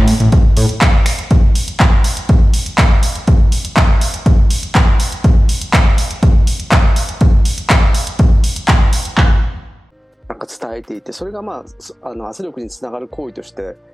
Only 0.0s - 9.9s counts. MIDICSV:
0, 0, Header, 1, 3, 480
1, 0, Start_track
1, 0, Tempo, 491803
1, 1274, Time_signature, 4, 2, 24, 8
1, 9668, End_track
2, 0, Start_track
2, 0, Title_t, "Analog synth bass"
2, 0, Program_c, 0, 38
2, 0, Note_on_c, 0, 45, 82
2, 135, Note_off_c, 0, 45, 0
2, 198, Note_on_c, 0, 33, 87
2, 285, Note_off_c, 0, 33, 0
2, 557, Note_on_c, 0, 45, 88
2, 647, Note_off_c, 0, 45, 0
2, 9668, End_track
3, 0, Start_track
3, 0, Title_t, "Drums"
3, 74, Note_on_c, 9, 46, 104
3, 172, Note_off_c, 9, 46, 0
3, 197, Note_on_c, 9, 42, 55
3, 294, Note_off_c, 9, 42, 0
3, 315, Note_on_c, 9, 42, 49
3, 317, Note_on_c, 9, 36, 112
3, 413, Note_off_c, 9, 42, 0
3, 415, Note_off_c, 9, 36, 0
3, 553, Note_on_c, 9, 46, 107
3, 650, Note_off_c, 9, 46, 0
3, 675, Note_on_c, 9, 42, 55
3, 773, Note_off_c, 9, 42, 0
3, 792, Note_on_c, 9, 39, 106
3, 794, Note_on_c, 9, 42, 47
3, 797, Note_on_c, 9, 36, 113
3, 890, Note_off_c, 9, 39, 0
3, 892, Note_off_c, 9, 42, 0
3, 894, Note_off_c, 9, 36, 0
3, 1033, Note_on_c, 9, 26, 72
3, 1033, Note_on_c, 9, 46, 101
3, 1131, Note_off_c, 9, 26, 0
3, 1131, Note_off_c, 9, 46, 0
3, 1158, Note_on_c, 9, 42, 59
3, 1255, Note_off_c, 9, 42, 0
3, 1275, Note_on_c, 9, 42, 48
3, 1277, Note_on_c, 9, 36, 100
3, 1373, Note_off_c, 9, 42, 0
3, 1374, Note_off_c, 9, 36, 0
3, 1517, Note_on_c, 9, 46, 99
3, 1614, Note_off_c, 9, 46, 0
3, 1638, Note_on_c, 9, 42, 57
3, 1736, Note_off_c, 9, 42, 0
3, 1755, Note_on_c, 9, 39, 101
3, 1757, Note_on_c, 9, 36, 107
3, 1757, Note_on_c, 9, 42, 46
3, 1853, Note_off_c, 9, 39, 0
3, 1855, Note_off_c, 9, 36, 0
3, 1855, Note_off_c, 9, 42, 0
3, 1994, Note_on_c, 9, 46, 94
3, 2092, Note_off_c, 9, 46, 0
3, 2117, Note_on_c, 9, 42, 59
3, 2215, Note_off_c, 9, 42, 0
3, 2235, Note_on_c, 9, 42, 48
3, 2237, Note_on_c, 9, 36, 110
3, 2333, Note_off_c, 9, 42, 0
3, 2335, Note_off_c, 9, 36, 0
3, 2475, Note_on_c, 9, 46, 98
3, 2572, Note_off_c, 9, 46, 0
3, 2598, Note_on_c, 9, 42, 57
3, 2696, Note_off_c, 9, 42, 0
3, 2713, Note_on_c, 9, 39, 104
3, 2715, Note_on_c, 9, 42, 47
3, 2717, Note_on_c, 9, 36, 108
3, 2811, Note_off_c, 9, 39, 0
3, 2813, Note_off_c, 9, 42, 0
3, 2815, Note_off_c, 9, 36, 0
3, 2955, Note_on_c, 9, 46, 97
3, 3053, Note_off_c, 9, 46, 0
3, 3079, Note_on_c, 9, 42, 57
3, 3176, Note_off_c, 9, 42, 0
3, 3196, Note_on_c, 9, 42, 49
3, 3198, Note_on_c, 9, 36, 98
3, 3294, Note_off_c, 9, 42, 0
3, 3296, Note_off_c, 9, 36, 0
3, 3437, Note_on_c, 9, 46, 91
3, 3534, Note_off_c, 9, 46, 0
3, 3560, Note_on_c, 9, 42, 60
3, 3657, Note_off_c, 9, 42, 0
3, 3676, Note_on_c, 9, 39, 103
3, 3678, Note_on_c, 9, 36, 101
3, 3678, Note_on_c, 9, 42, 48
3, 3774, Note_off_c, 9, 39, 0
3, 3775, Note_off_c, 9, 36, 0
3, 3776, Note_off_c, 9, 42, 0
3, 3917, Note_on_c, 9, 46, 93
3, 4015, Note_off_c, 9, 46, 0
3, 4040, Note_on_c, 9, 42, 63
3, 4138, Note_off_c, 9, 42, 0
3, 4158, Note_on_c, 9, 36, 106
3, 4159, Note_on_c, 9, 42, 49
3, 4255, Note_off_c, 9, 36, 0
3, 4256, Note_off_c, 9, 42, 0
3, 4397, Note_on_c, 9, 46, 99
3, 4494, Note_off_c, 9, 46, 0
3, 4519, Note_on_c, 9, 42, 56
3, 4617, Note_off_c, 9, 42, 0
3, 4636, Note_on_c, 9, 39, 98
3, 4637, Note_on_c, 9, 36, 99
3, 4638, Note_on_c, 9, 42, 48
3, 4733, Note_off_c, 9, 39, 0
3, 4735, Note_off_c, 9, 36, 0
3, 4735, Note_off_c, 9, 42, 0
3, 4877, Note_on_c, 9, 46, 91
3, 4975, Note_off_c, 9, 46, 0
3, 5001, Note_on_c, 9, 42, 61
3, 5098, Note_off_c, 9, 42, 0
3, 5117, Note_on_c, 9, 42, 52
3, 5118, Note_on_c, 9, 36, 100
3, 5214, Note_off_c, 9, 42, 0
3, 5215, Note_off_c, 9, 36, 0
3, 5359, Note_on_c, 9, 46, 96
3, 5456, Note_off_c, 9, 46, 0
3, 5480, Note_on_c, 9, 42, 60
3, 5577, Note_off_c, 9, 42, 0
3, 5597, Note_on_c, 9, 39, 107
3, 5598, Note_on_c, 9, 36, 100
3, 5599, Note_on_c, 9, 42, 48
3, 5694, Note_off_c, 9, 39, 0
3, 5695, Note_off_c, 9, 36, 0
3, 5696, Note_off_c, 9, 42, 0
3, 5837, Note_on_c, 9, 46, 84
3, 5935, Note_off_c, 9, 46, 0
3, 5960, Note_on_c, 9, 42, 64
3, 6058, Note_off_c, 9, 42, 0
3, 6077, Note_on_c, 9, 36, 103
3, 6077, Note_on_c, 9, 42, 51
3, 6175, Note_off_c, 9, 36, 0
3, 6175, Note_off_c, 9, 42, 0
3, 6317, Note_on_c, 9, 46, 95
3, 6415, Note_off_c, 9, 46, 0
3, 6438, Note_on_c, 9, 42, 58
3, 6536, Note_off_c, 9, 42, 0
3, 6554, Note_on_c, 9, 39, 105
3, 6556, Note_on_c, 9, 42, 47
3, 6558, Note_on_c, 9, 36, 98
3, 6652, Note_off_c, 9, 39, 0
3, 6654, Note_off_c, 9, 42, 0
3, 6655, Note_off_c, 9, 36, 0
3, 6795, Note_on_c, 9, 46, 88
3, 6893, Note_off_c, 9, 46, 0
3, 6918, Note_on_c, 9, 42, 59
3, 7015, Note_off_c, 9, 42, 0
3, 7034, Note_on_c, 9, 42, 51
3, 7038, Note_on_c, 9, 36, 97
3, 7132, Note_off_c, 9, 42, 0
3, 7135, Note_off_c, 9, 36, 0
3, 7275, Note_on_c, 9, 46, 92
3, 7372, Note_off_c, 9, 46, 0
3, 7396, Note_on_c, 9, 42, 61
3, 7494, Note_off_c, 9, 42, 0
3, 7513, Note_on_c, 9, 39, 112
3, 7515, Note_on_c, 9, 42, 51
3, 7518, Note_on_c, 9, 36, 100
3, 7610, Note_off_c, 9, 39, 0
3, 7612, Note_off_c, 9, 42, 0
3, 7615, Note_off_c, 9, 36, 0
3, 7754, Note_on_c, 9, 46, 89
3, 7852, Note_off_c, 9, 46, 0
3, 7877, Note_on_c, 9, 42, 62
3, 7975, Note_off_c, 9, 42, 0
3, 7994, Note_on_c, 9, 42, 50
3, 7997, Note_on_c, 9, 36, 107
3, 8091, Note_off_c, 9, 42, 0
3, 8095, Note_off_c, 9, 36, 0
3, 8235, Note_on_c, 9, 46, 92
3, 8332, Note_off_c, 9, 46, 0
3, 8357, Note_on_c, 9, 42, 61
3, 8455, Note_off_c, 9, 42, 0
3, 8472, Note_on_c, 9, 39, 106
3, 8474, Note_on_c, 9, 42, 48
3, 8477, Note_on_c, 9, 36, 99
3, 8569, Note_off_c, 9, 39, 0
3, 8571, Note_off_c, 9, 42, 0
3, 8574, Note_off_c, 9, 36, 0
3, 8713, Note_on_c, 9, 46, 91
3, 8811, Note_off_c, 9, 46, 0
3, 8836, Note_on_c, 9, 42, 61
3, 8934, Note_off_c, 9, 42, 0
3, 8955, Note_on_c, 9, 39, 72
3, 8956, Note_on_c, 9, 36, 89
3, 9053, Note_off_c, 9, 39, 0
3, 9054, Note_off_c, 9, 36, 0
3, 9668, End_track
0, 0, End_of_file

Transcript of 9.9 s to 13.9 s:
なんか伝えていてそれが、まあ、あの圧力につながる行為として、